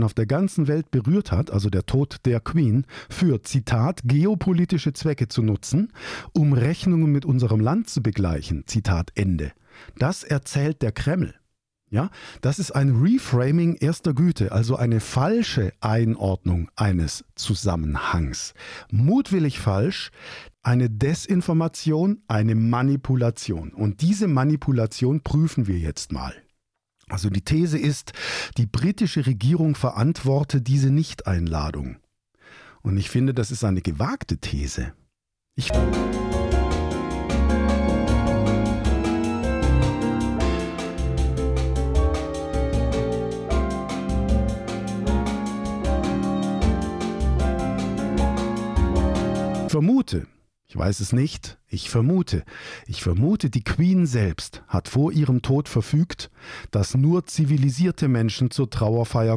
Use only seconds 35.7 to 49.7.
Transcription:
35.73 G#1 G#2 F#3 A#3 C4 F4 A#4 C5 F5 G#5 C6, kick, closed hi-hat
35.93 F#3 C4 F4, cross-stick, closed hi-hat
36.13 closed hi-hat
36.32 D#2 C#5, kick, closed hi-hat
36.51 D#2 D#3 F#3 C4 F4 F5, kick, closed hi-hat
36.71 D#2, cross-stick, closed hi-hat
36.91 F#3 C4 F4, closed hi-hat
37.10 kick, closed hi-hat
37.29 C#2 C#3 G#3 A#3 F4 F5 G#5 C#6, kick, cross-stick, closed hi-hat
37.48 G#3 A#3 F4 C5, closed hi-hat
37.69 C#5, cross-stick, closed hi-hat
37.87 G#1 F3 A#3 D#4 C5, kick, closed hi-hat
38.06 G#1 G#2 G#3 A#3 F4 A#4, kick, closed hi-hat
38.26 G#1 C#5, closed hi-hat
38.45 G#3 A#3 F4, cross-stick, closed hi-hat
38.65 kick, closed hi-hat
38.84 F#2 F#3 G#3 A#3 E4 G#4 A#4 F#5 E6, kick, closed hi-hat
39.04 A#3 E4 G#4, cross-stick, closed hi-hat
39.24 closed hi-hat
39.43 C#2 C5, kick, closed hi-hat
39.61 C2 C3 E3 A#3 D4 E4 G4 C5 G5 A#5, kick, closed hi-hat
39.81 G2, cross-stick, closed hi-hat
40.01 A#3 E4 G4 A#4, closed hi-hat
40.20 kick, closed hi-hat
40.36 F2 F3 C4 A4 E5, kick, cross-stick, crash
40.40 E4 F4 A4 C6
40.59 closed hi-hat
40.78 C4 E4 A4, cross-stick, closed hi-hat
40.98 C2, kick, closed hi-hat
41.17 C2 C3, kick, closed hi-hat
41.37 C2 C4 E4 A4, closed hi-hat
41.57 cross-stick, closed hi-hat
41.75 C#4 G4 A4, closed hi-hat
41.92 D#2 D#3 C#4 G4 A4 D#5 G5, kick, closed hi-hat
41.98 C#6
42.14 cross-stick, closed hi-hat
42.34 closed hi-hat
42.53 A#1 C#4 G4 A4, kick, closed hi-hat
42.72 A#1 A#2, kick, closed hi-hat
42.91 A#1 C#4 G4 A4, cross-stick, closed hi-hat
43.12 closed hi-hat
43.31 closed hi-hat
43.47 D2 D3 C4 F4 G4 E5 F5, kick, cross-stick, closed hi-hat
43.51 G3 C4 F4 C6
43.70 closed hi-hat
43.89 G3 C4 F4, cross-stick, closed hi-hat
44.09 A1, kick, closed hi-hat
44.28 A1 A2, kick, closed hi-hat
44.48 A1, closed hi-hat
44.67 G3 C4 F4, cross-stick, closed hi-hat
44.87 closed hi-hat
45.03 A#1 A#2 G#3 A#3 C#4 G#4 C#5, kick, closed hi-hat
45.07 F4 F5 A#5
45.26 G#3 C#4 F4, cross-stick, closed hi-hat
45.46 closed hi-hat
45.64 C#2, closed hi-hat
45.82 D#2 D#3 G3 C#4 F4 G4 C#5 D#5, kick, closed hi-hat
45.88 G5
46.04 A#1 G3 C#4 F4, cross-stick, closed hi-hat
46.23 C#6, closed hi-hat
46.42 F5, closed hi-hat
46.59 F2 F3 A3 D4 F4 G4 A4 D5, kick, cross-stick, closed hi-hat
46.65 G5
46.82 closed hi-hat
47.00 A3 D4 G4, cross-stick, closed hi-hat
47.20 C2, kick, closed hi-hat
47.37 D2 D3 G3 C4 F4 G4 C5 E5, kick, closed hi-hat
47.43 G5
47.59 A1 G3 C4 F4, closed hi-hat
47.78 cross-stick, closed hi-hat
47.97 G#3 C#4 F4, closed hi-hat
48.14 A#1 A#2 A#3 F4 G#4 A#4 C#5, kick, closed hi-hat
48.19 C#5 G#5
48.37 cross-stick, closed hi-hat
48.56 closed hi-hat
48.76 F2 G3 C#4 F4 A#5, kick, closed hi-hat
48.93 D#2 D#3 C#4 F4 G4 C#5 D#5 A5, kick, closed hi-hat
48.98 G5
49.15 A#1 G3 C#4 F4 G5, cross-stick, closed hi-hat
49.34 F5, closed hi-hat
49.54 D#5, closed hi-hat

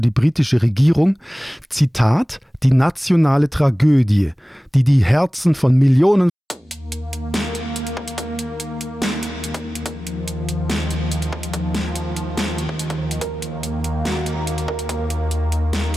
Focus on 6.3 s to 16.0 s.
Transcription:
6.50 D#2 D#3 A#3, kick, closed hi-hat
6.71 closed hi-hat
6.92 closed hi-hat
7.13 closed hi-hat
7.34 snare, closed hi-hat
7.55 closed hi-hat
7.76 closed hi-hat
7.87 closed hi-hat
7.97 kick
8.08 closed hi-hat
8.18 kick, closed hi-hat
8.39 closed hi-hat
8.60 closed hi-hat
8.81 closed hi-hat
9.02 snare, closed hi-hat
9.23 closed hi-hat
9.44 closed hi-hat
9.54 kick, closed hi-hat
9.75 closed hi-hat
9.86 F3, kick, closed hi-hat
10.07 closed hi-hat
10.28 closed hi-hat
10.49 closed hi-hat
10.70 snare, closed hi-hat
10.91 closed hi-hat
11.12 closed hi-hat
11.22 closed hi-hat
11.33 kick
11.43 closed hi-hat
11.54 kick, closed hi-hat
11.74 snare, closed hi-hat
11.95 closed hi-hat
12.16 closed hi-hat
12.37 snare, closed hi-hat
12.58 closed hi-hat
12.69 kick
12.79 closed hi-hat
12.90 kick, closed hi-hat
13.11 closed hi-hat
13.21 A#3 A#4, kick, closed hi-hat
13.42 closed hi-hat
13.63 closed hi-hat
13.84 closed hi-hat
14.05 F#4, snare, closed hi-hat
14.26 closed hi-hat
14.47 closed hi-hat
14.58 closed hi-hat
14.68 A#4, kick
14.79 closed hi-hat
14.89 kick, closed hi-hat
15.10 closed hi-hat
15.31 closed hi-hat
15.52 closed hi-hat
15.73 snare, closed hi-hat

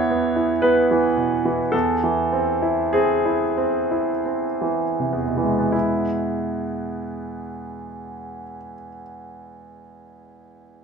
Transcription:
Already playing: E2 E3 B3 E4 G#4 C#5
0.10 B3
0.36 E4
0.62 B3 B4
0.91 E3
1.17 B2
1.45 E3
1.72 E2 A4
2.04 E3
2.33 C4
2.62 E4
2.93 C4 G#4
3.25 E4
3.57 C4
3.91 E4
4.25 C4
4.61 E3
5.00 C3
5.12 E2
5.27 B2
5.37 E3
5.43 G#3
5.59 B3
5.72 E4

